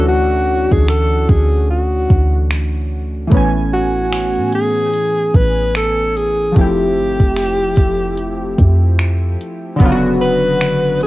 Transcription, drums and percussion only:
0.72 kick medium
0.88 finger snap loud
1.29 kick loud
2.10 kick loud
2.51 finger snap loud
3.32 kick loud
3.32 closed hi-hat medium
4.13 finger snap loud
4.13 closed hi-hat medium
4.52 closed hi-hat medium
4.94 closed hi-hat medium
5.34 kick loud
5.34 closed hi-hat medium
5.75 finger snap loud
5.75 closed hi-hat medium
6.17 closed hi-hat medium
6.56 kick loud
6.56 closed hi-hat medium
7.20 kick medium
7.37 finger snap loud
7.37 closed hi-hat medium
7.76 kick loud
7.76 closed hi-hat medium
8.18 closed hi-hat medium
8.58 kick loud
8.58 closed hi-hat medium
8.99 finger snap loud
8.99 closed hi-hat medium
9.41 closed hi-hat medium
9.80 kick loud
9.80 closed hi-hat medium
10.61 finger snap loud
10.61 closed hi-hat medium
11.01 closed hi-hat medium

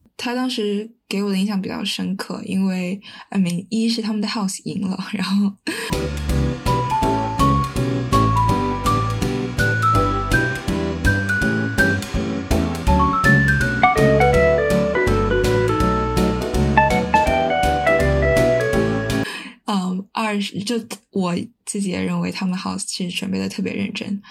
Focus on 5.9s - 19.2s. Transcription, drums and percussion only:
5.92 kick soft
5.92 hi-hat pedal medium
5.92 ride medium
6.17 ride soft
6.29 kick soft
6.29 ride medium
6.66 kick soft
6.66 hi-hat pedal medium
6.66 ride medium
6.90 ride soft
7.02 kick soft
7.02 ride medium
7.39 kick soft
7.39 hi-hat pedal medium
7.39 ride medium
7.64 ride soft
7.76 kick soft
7.76 ride medium
8.12 kick soft
8.12 hi-hat pedal medium
8.12 ride medium
8.37 ride soft
8.49 kick soft
8.49 ride medium
8.85 kick soft
8.85 hi-hat pedal medium
8.85 ride medium
9.10 ride soft
9.22 kick soft
9.22 ride medium
9.58 kick soft
9.58 hi-hat pedal medium
9.58 ride medium
9.82 ride soft
9.95 kick soft
9.95 ride medium
10.31 kick soft
10.31 hi-hat pedal medium
10.31 ride medium
10.55 ride soft
10.68 kick soft
10.68 ride medium
11.04 kick soft
11.04 hi-hat pedal medium
11.04 ride medium
11.29 ride soft
11.41 kick soft
11.41 ride medium
11.78 kick soft
11.78 hi-hat pedal medium
11.78 ride medium
12.02 ride medium
12.14 kick soft
12.51 kick soft
12.51 hi-hat pedal medium
12.51 ride medium
12.75 ride medium
12.86 kick soft
12.86 ride medium
13.24 kick soft
13.24 hi-hat pedal medium
13.24 ride medium
13.48 ride medium
13.60 kick soft
13.60 ride medium
13.97 kick soft
13.97 hi-hat pedal medium
13.97 ride medium
14.21 ride soft
14.34 kick soft
14.34 ride medium
14.70 kick soft
14.70 hi-hat pedal medium
14.70 ride medium
15.07 kick soft
15.07 ride medium
15.44 kick soft
15.44 hi-hat pedal medium
15.44 ride medium
15.68 ride soft
15.80 kick soft
15.80 ride medium
16.17 kick soft
16.17 hi-hat pedal medium
16.17 ride medium
16.42 ride soft
16.54 kick soft
16.54 ride medium
16.90 kick soft
16.90 hi-hat pedal medium
16.90 ride medium
17.14 snare soft
17.27 kick soft
17.27 ride medium
17.63 kick soft
17.63 hi-hat pedal medium
17.63 ride medium
17.87 ride soft
18.00 kick soft
18.00 ride medium
18.37 kick soft
18.37 hi-hat pedal medium
18.37 ride medium
18.60 ride soft
18.73 kick soft
18.73 ride medium
19.10 kick soft
19.10 hi-hat pedal medium
19.10 ride medium

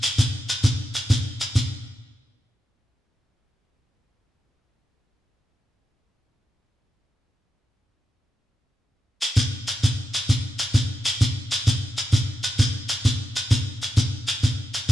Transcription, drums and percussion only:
0.03 shekere medium
0.18 shekere medium
0.49 shekere medium
0.64 shekere medium
0.95 shekere medium
1.10 shekere medium
1.41 shekere medium
1.55 shekere medium
9.22 shekere medium
9.37 shekere medium
9.68 shekere medium
9.83 shekere medium
10.14 shekere medium
10.29 shekere medium
10.59 shekere medium
10.74 shekere medium
11.05 shekere medium
11.21 shekere medium
11.52 shekere medium
11.67 shekere medium
11.97 shekere medium
12.13 shekere medium
12.43 shekere medium
12.59 shekere medium
12.89 shekere medium
13.05 shekere medium
13.36 shekere medium
13.51 shekere medium
13.82 shekere medium
13.97 shekere medium
14.28 shekere medium
14.43 shekere medium
14.74 shekere soft

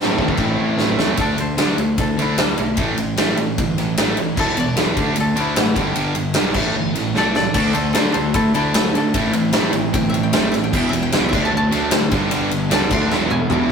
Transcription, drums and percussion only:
0.09 snare soft
0.18 kick medium
0.28 kick medium
0.37 kick medium
0.37 crash medium
0.79 snare medium
0.99 snare loud
1.17 kick loud
1.17 ride medium
1.38 ride medium
1.58 snare loud
1.58 ride medium
1.78 ride medium
1.98 kick loud
1.98 ride medium
2.19 ride medium
2.38 snare loud
2.38 ride loud
2.58 ride medium
2.77 kick loud
2.77 ride medium
2.98 ride medium
3.17 snare loud
3.17 ride medium
3.37 ride medium
3.58 kick loud
3.58 ride medium
3.78 snare soft
3.78 ride medium
3.97 snare loud
3.97 ride loud
4.17 ride medium
4.37 kick loud
4.37 crash medium
4.57 ride medium
4.77 snare loud
4.77 ride medium
4.97 kick loud
4.97 ride medium
5.16 ride medium
5.37 ride medium
5.56 snare loud
5.56 ride loud
5.76 kick medium
5.76 ride medium
5.95 ride medium
6.15 ride medium
6.34 snare loud
6.34 ride medium
6.54 kick medium
6.54 crash medium
6.95 snare soft
6.95 ride medium
7.15 snare medium
7.35 snare medium
7.54 kick loud
7.54 crash medium
7.75 ride medium
7.95 snare loud
7.95 ride loud
8.14 ride medium
8.34 kick loud
8.34 ride medium
8.55 ride medium
8.74 snare loud
8.74 ride loud
8.95 snare soft
8.95 ride medium
9.14 kick loud
9.14 ride loud
9.33 ride medium
9.53 snare loud
9.53 ride loud
9.73 ride medium
9.94 kick loud
9.94 ride medium
10.14 ride medium
10.33 snare loud
10.33 ride loud
10.54 snare soft
10.54 ride medium
10.73 kick loud
10.73 crash medium
10.93 ride medium
11.12 snare loud
11.12 ride loud
11.33 kick loud
11.33 crash medium
11.72 snare soft
11.72 ride medium
11.91 snare loud
11.91 ride loud
12.11 kick loud
12.11 snare soft
12.11 ride medium
12.31 ride loud
12.51 ride medium
12.71 snare loud
12.71 ride loud
12.90 kick loud
12.90 crash loud
13.12 snare medium
13.30 high tom medium
13.50 mid tom loud

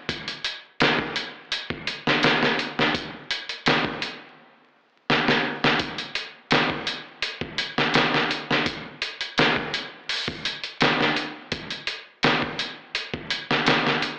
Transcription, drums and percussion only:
0.09 kick loud
0.09 closed hi-hat medium
0.28 closed hi-hat soft
0.44 closed hi-hat medium
0.80 snare loud
0.80 closed hi-hat medium
0.99 kick medium
1.16 closed hi-hat medium
1.52 closed hi-hat medium
1.70 kick medium
1.87 closed hi-hat medium
2.07 snare soft
2.23 snare loud
2.23 closed hi-hat medium
2.43 snare soft
2.59 closed hi-hat medium
2.79 snare soft
2.95 kick loud
2.95 closed hi-hat medium
3.31 closed hi-hat medium
3.49 closed hi-hat soft
3.66 snare loud
3.66 closed hi-hat medium
3.85 kick medium
4.02 closed hi-hat medium
5.10 snare medium
5.28 snare medium
5.64 snare medium
5.79 kick loud
5.79 closed hi-hat medium
5.98 closed hi-hat soft
6.15 closed hi-hat medium
6.51 snare loud
6.51 closed hi-hat medium
6.70 kick medium
6.87 closed hi-hat medium
7.22 closed hi-hat medium
7.41 kick medium
7.58 closed hi-hat medium
7.78 snare soft
7.94 snare loud
7.94 closed hi-hat medium
8.14 snare medium
8.31 closed hi-hat medium
8.51 snare soft
8.66 kick loud
8.66 closed hi-hat medium
9.02 closed hi-hat medium
9.21 closed hi-hat soft
9.38 snare loud
9.38 closed hi-hat medium
9.56 kick medium
9.74 closed hi-hat medium
10.09 open hi-hat medium
10.28 kick medium
10.45 closed hi-hat medium
10.63 closed hi-hat soft
10.81 snare loud
10.81 closed hi-hat medium
11.01 snare soft
11.16 closed hi-hat medium
11.52 kick loud
11.52 closed hi-hat medium
11.70 closed hi-hat soft
11.87 closed hi-hat medium
12.23 snare loud
12.23 closed hi-hat medium
12.42 kick medium
12.59 closed hi-hat medium
12.95 closed hi-hat medium
13.14 kick medium
13.30 closed hi-hat medium
13.51 snare soft
13.66 snare loud
13.66 closed hi-hat medium
13.87 snare soft
14.02 closed hi-hat medium

